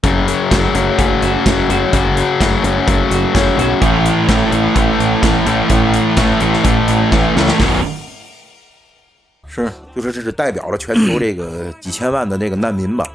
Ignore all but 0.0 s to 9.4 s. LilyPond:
<<
  \new Staff \with { instrumentName = "Clean electric guitar" } { \time 4/4 \key fis \minor \tempo 4 = 127 fis,8 fis8 a8 cis'8 a8 fis'8 cis'8 fis'8 | fis,8 fis8 a8 cis'8 a8 fis'8 cis'8 fis'8 | r1 | r1 |
r1 | }
  \new Staff \with { instrumentName = "Distorted electric guitar" } { \clef bass \time 4/4 \key fis \minor r1 | r1 | <a, e a>4 <a, e a>8 <a, e a>8 <a, e a>4 <a, e a>8 <a, e a>8 | <a, e a>4 <a, e a>8 <a, e a>8 <a, e a>4 <a, e a>8 <a, e a>8 |
<b,, fis, b,>8 r2. r8 | }
  \new Staff \with { instrumentName = "Distorted electric guitar" } { \clef bass \time 4/4 \key fis \minor <fis, cis fis>4 <fis, cis fis>8 <fis, cis fis>8 <fis, cis fis>4 <fis, cis fis>8 <fis, cis fis>8 | <fis, cis fis>4 <fis, cis fis>8 <fis, cis fis>8 <fis, cis fis>4 <fis, cis fis>8 <fis, cis fis>8 | <a, e a>4 <a, e a>8 <a, e a>8 <a, e a>4 <a, e a>8 <a, e a>8 | <a, e a>4 <a, e a>8 <a, e a>8 <a, e a>4 <a, e a>8 <a, e a>8 |
<b,, fis, b,>8 r2. r8 | }
  \new Staff \with { instrumentName = "Picked electric bass" } { \clef bass \time 4/4 \key fis \minor fis,,4 fis,,8 fis,,8 fis,,8 fis,,8 fis,,8 fis,,8 | fis,,4 fis,,8 fis,,8 fis,,8 fis,,8 fis,,8 b,,8 | a,,4 a,,8 a,,8 a,,8 a,,8 a,,8 a,,8 | a,,4 a,,8 a,,8 a,,8 a,,8 a,,8 cis,8 |
b,,,8 r2. r8 | }
  \new DrumStaff \with { instrumentName = "Drums" } \drummode { \time 4/4 <hh bd>8 hh8 <hh bd sn>8 hh8 <hh bd>8 hh8 <hh bd sn>8 hh8 | <hh bd>8 hh8 <hh bd sn>8 hh8 <hh bd>8 hh8 <hh bd sn>8 hh8 | <hh bd>8 hh8 <hh bd sn>8 hh8 <hh bd>8 hh8 <hh bd sn>8 hh8 | <hh bd>8 hh8 <hh bd sn>8 hh16 sn16 <hh bd>8 hh8 <bd sn>8 sn16 sn16 |
<hho bd sn>4 r4 r4 r4 | }
>>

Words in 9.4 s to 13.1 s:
是就是这是代表了全球这个几千万的这个难民吧。